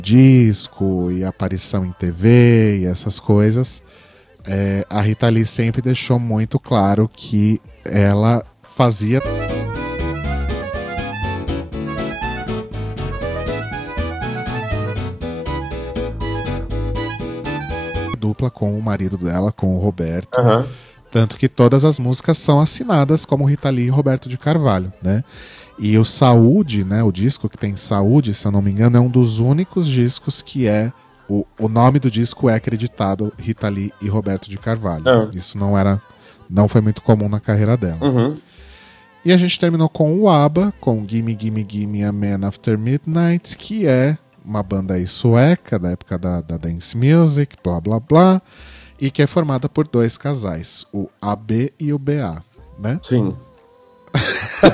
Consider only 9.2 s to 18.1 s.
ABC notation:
X:1
M:4/4
L:1/8
Q:"Swing" 1/4=242
K:Emix
V:1 name="Accordion"
d e c ^A B3 e | (3^e f e d c d e g a- | a z4 c e g | a f z4 z c |
d ^d e f g B =d f | g f (3g a e ^d B z2 | z2 b g z4 | b g z4 b g |
z2 a =g ^g3 c' |]
V:2 name="Steel-string acoustic guitar"
[E,B,DGB] z [E,B,DGB] z [E,B,DGB] z [E,B,DGB] z | [C,G,B,^EG] z [C,G,B,EG] z [C,G,B,EG] z [C,G,B,EG] z | [F,CEA] z [F,CEA] z [F,CEA] z [F,CEA] z | [B,,^D,F,B,^DA] z [B,,D,F,B,DA] z [B,,D,F,B,DA] z [B,,D,F,B,DA] z |
[E,B,DGB] z [E,B,DGB] z [E,B,DGB] z [E,B,DGB] z | [B,,^D,F,B,^DA] z [B,,D,F,B,DA] z [B,,D,F,B,DA] z [B,,D,F,B,DA] z | [E,B,DGB] z [E,B,DGB] z [E,B,DGB] z [E,B,DGB] z | [E,B,DGB] z [E,B,DGB] z [E,B,DGB] z [E,B,DGB] z |
[E,B,DGB] z [E,B,DGB] z [E,B,DGB] z [E,B,DGB] z |]
V:3 name="Steel-string acoustic guitar"
[E,B,DG] z [E,B,DG] z [E,B,DG] z [E,B,DG] z | [C,G,B,^EG] z [C,G,B,EG] z [C,G,B,EG] z [C,G,B,EG] z | [C,E,A,CF] z [C,E,A,CF] z [C,E,A,CF] z [C,E,A,CF] z | [B,,F,A,^DF] z [B,,F,A,DF] z [B,,F,A,DF] z [B,,F,A,DF] z |
[E,B,DG] z [E,B,DG] z [E,B,DG] z [E,B,DG] z | [B,,F,A,^DF] z [B,,F,A,DF] z [B,,F,A,DF] z [B,,F,A,DF] z | [E,B,DG] z [E,B,DG] z [E,B,DG] z [E,B,DG] z | [E,B,DG] z [E,B,DG] z [E,B,DG] z [E,B,DG] z |
[E,B,DG] z [E,B,DG] z [E,B,DG] z [E,B,DG] z |]
V:4 name="Upright bass" clef=bass
G,,,2 A,,,2 B,,,2 D,,2 | C,,2 F,,2 ^E,,2 G,,2 | F,,2 E,,2 D,,2 C,, z | B,,,2 A,,, z G,,,2 F,,,2 |
E,,,2 A,,,2 B,,, z E,,2 | B,,2 A,,2 G,,2 F,,2 | E,,2 C,,2 B,,,2 A,,,2 | G,,,2 F,,,2 G,,,2 A,,,2 |
B,,,2 D,,2 E,,2 F,,2 |]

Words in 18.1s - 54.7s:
dupla com o marido dela, com o Roberto. Aham. Tanto que todas as músicas são assinadas como Rita Lee e Roberto de Carvalho, né? E o Saúde, né? O disco que tem Saúde, se eu não me engano, é um dos únicos discos que é. O, o nome do disco é acreditado Rita Lee e Roberto de Carvalho. Ah. Isso não era. Não foi muito comum na carreira dela. Uhum. E a gente terminou com o ABBA, com Gimme Gimme Gimme a Man After Midnight, que é uma banda aí sueca, da época da, da dance music, blá blá blá, e que é formada por dois casais, o AB e o BA, né? Sim.